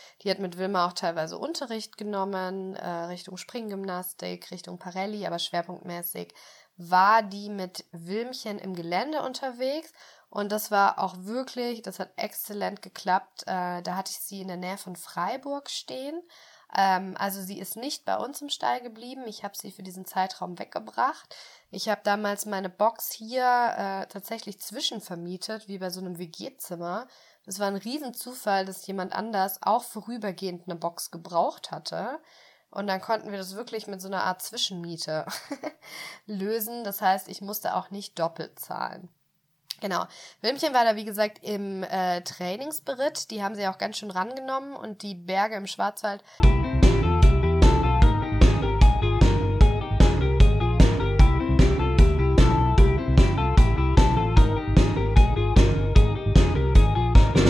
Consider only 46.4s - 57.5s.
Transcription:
46.43 C2 E4 G4, kick, closed hi-hat
46.63 C4 E4
46.73 C2
46.83 A1 E4 G4, kick, snare, closed hi-hat
47.03 E2 F4 A4
47.22 C2 E4 G4, kick, closed hi-hat
47.43 E2 E4 G4
47.62 C2 E4 A4, kick, snare, closed hi-hat
47.83 B1 F4 A4
48.02 G#1 D#4 A#4, kick, closed hi-hat
48.22 D#4 G4
48.32 G#1
48.41 G#1 D#4 G#4, kick, snare, closed hi-hat
48.62 G#1 G4 A#4
48.81 A#1 D#4 G#4, kick, closed hi-hat
49.01 G#1 F4 G#4
49.21 G1 D#4 A#4, kick, snare, closed hi-hat
49.41 G1
49.61 G#1 D#4 G#4, kick, closed hi-hat
49.81 D#4 G4
49.91 G#1
50.00 F1 D#4 G#4, kick, snare, closed hi-hat
50.20 C2 G4 A#4
50.40 G#1 D#4 G#4, kick, closed hi-hat
50.60 A#1 F4 G#4
50.80 G#1 D#4 A#4, kick, snare, closed hi-hat
51.00 G1 G4 A#4
51.19 C2 E4 G4, kick, closed hi-hat
51.40 C4 E4
51.49 C2
51.59 C2 E4 G4, kick, snare, closed hi-hat
51.78 C2 F4 A4
51.98 D2 E4 G4, kick, closed hi-hat
52.18 C2 E4 G4
52.38 B1 E4 A4, kick, snare, closed hi-hat
52.58 B1
52.78 C2 E4 G4, kick, closed hi-hat
52.98 C4 E4
53.08 C2
53.18 G1 E4 G4, kick, snare, closed hi-hat
53.38 C2 F4 A4
53.57 A1 E4 G4, kick, closed hi-hat
53.77 C2 E4 G4
53.97 B1 E4 A4, kick, snare, closed hi-hat
54.17 A1 F4 A4
54.37 G#1 D#4 A#4, kick, closed hi-hat
54.57 D#4 G4
54.67 G#1
54.77 G#1 D#4 G#4, kick, snare, closed hi-hat
54.96 G#1 G4 A#4
55.16 A#1 D#4 G#4, kick, closed hi-hat
55.36 G#1 F4 G#4
55.56 G1 D#4 A#4, kick, snare, closed hi-hat
55.76 G1
55.96 G#1 D#4 G#4, kick, closed hi-hat
56.15 D#4 G4
56.26 G#1
56.35 F1 D#4 G#4, kick, snare, closed hi-hat
56.55 C2 G4 A#4
56.75 G#1 D#4 G#4, kick, closed hi-hat
56.95 A#1 F4 G#4
57.15 G#1 D#4 A#4, kick, snare
57.35 G1 G4 A#4, snare
57.45 snare

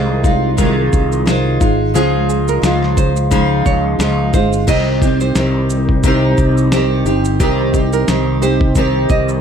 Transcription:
Already playing: C2 D#3 G#3 D#4 F4 C5
0.23 G#3 D#4 F4, kick, shaker
0.57 C3 D#3 G#3 D#4 F4, kick, shaker
0.93 C2, kick, shaker
1.12 shaker
1.26 D#3 G#3 D#4 F4 C5, snare, shaker
1.60 G#1 G#3 D#4 F4, kick, shaker
1.94 C#2 C#3 F3 G#3 D#4 F4 G#4, shaker
2.29 shaker
2.48 A#4, shaker
2.62 C#2 F3 G#3 D#4 F4, snare, shaker
2.83 snare
2.97 C5, kick, shaker
3.16 shaker
3.31 C#3 F3 G#3 D#4 F4, kick, shaker
3.66 C#2 C#5, kick, shaker
3.98 C#2 F3 G#3 D#4 F4, snare, shaker
4.33 G1 G#3 D#4 F4 C5, kick, shaker
4.53 shaker
4.67 C2 C3 D#3 C4 D#4 G4 D#5, kick, crash, shaker
5.02 C4 D#4 G4, kick, shaker
5.20 C5, shaker
5.35 C2 D#3 C4 D#4 G4, snare, shaker
5.70 shaker
5.89 kick
6.03 C3 D#3 C4 D#4 G4, kick, shaker
6.38 C2, kick, shaker
6.58 shaker
6.72 D#3 C4 D#4 G4 C5, snare, shaker
7.05 G1 C4 D#4 G4, shaker
7.25 shaker
7.40 C2 C3 D#3 C4 D#4 G4, kick, shaker
7.73 C4 D#4 G4, kick, shaker
7.93 A#4, shaker
8.08 C2 D#3 C4 D#4 G4, snare, shaker
8.42 C4 D#4 G4 C5, shaker
8.61 kick
8.75 C3 D#3 C4 D#4 G4, kick, shaker
9.09 C2 D#5, kick, shaker
9.29 shaker

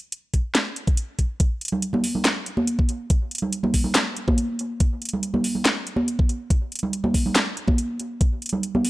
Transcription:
0.12 closed hi-hat
0.34 kick, closed hi-hat
0.55 snare, closed hi-hat
0.76 closed hi-hat
0.87 kick, closed hi-hat
0.97 closed hi-hat
1.19 kick, closed hi-hat
1.40 kick, closed hi-hat
1.61 closed hi-hat
1.65 closed hi-hat
1.68 closed hi-hat
1.72 low conga
1.82 closed hi-hat
1.93 high conga, low conga
2.04 open hi-hat
2.15 low conga
2.25 snare, clap, closed hi-hat
2.46 closed hi-hat
2.57 high conga
2.67 closed hi-hat
2.79 kick
2.89 closed hi-hat
3.10 kick, closed hi-hat
3.31 closed hi-hat
3.35 closed hi-hat
3.38 closed hi-hat, low conga
3.53 closed hi-hat
3.63 high conga, low conga
3.74 kick, open hi-hat
3.84 low conga
3.95 snare, clap, closed hi-hat
4.17 closed hi-hat
4.28 kick, high conga
4.38 closed hi-hat
4.59 closed hi-hat
4.80 kick, closed hi-hat
5.02 closed hi-hat
5.05 closed hi-hat
5.09 closed hi-hat
5.13 low conga
5.23 closed hi-hat
5.34 high conga, low conga
5.44 open hi-hat
5.55 low conga
5.65 snare, clap, closed hi-hat
5.87 closed hi-hat
5.96 high conga
6.08 closed hi-hat
6.19 kick
6.29 closed hi-hat
6.50 kick, closed hi-hat
6.72 closed hi-hat
6.75 closed hi-hat
6.79 closed hi-hat
6.83 low conga
6.93 closed hi-hat
7.04 high conga, low conga
7.14 kick, open hi-hat
7.26 low conga
7.36 snare, clap, closed hi-hat
7.57 closed hi-hat
7.68 kick, high conga
7.78 closed hi-hat
8.00 closed hi-hat
8.21 kick, closed hi-hat
8.42 closed hi-hat
8.46 closed hi-hat
8.49 closed hi-hat, low conga
8.63 closed hi-hat
8.75 high conga, low conga
8.85 open hi-hat

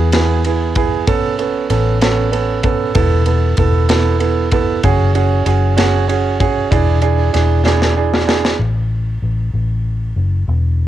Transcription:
Already playing: E2
0.12 B3 E4 G#4, snare, ride
0.44 B3 E4 G#4, ride
0.75 B3 E4 G#4, kick, ride
1.07 A1 B3 C#4 A4, kick, ride
1.38 B3 C#4 A4, ride
1.70 A1 B3 C#4 A4, ride
2.01 B3 C#4 A4, snare, ride
2.32 B3 C#4 A4, ride
2.63 B3 C#4 A4, kick, ride
2.94 E1 B3 E4 A4, kick, ride
3.26 B3 E4 A4, ride
3.57 E1 B3 E4 A4, kick, ride
3.89 B3 E4 A4, snare, ride
4.20 B3 E4 A4, ride
4.51 B3 E4 A4, kick, ride
4.83 F#1 C#4 F#4 G#4, kick, ride
5.15 C#4 F#4 G#4, ride
5.45 F#1 C#4 F#4 G#4, ride
5.77 C#4 F#4 G#4, snare, ride
6.08 C#4 F#4 G#4, ride
6.40 C#4 F#4 G#4, kick, ride
6.71 E1 D4 E4 G#4, kick, ride
7.02 D4 E4 G#4, ride
7.33 E1 D4 E4 G#4, snare, ride
7.65 D4 E4 G#4, snare
7.82 snare
7.96 D4 E4 G#4
8.14 snare
8.27 D4 E4 G#4, snare
8.45 snare
8.59 A1
9.22 A1
9.54 A1
10.16 F#1
10.48 E1

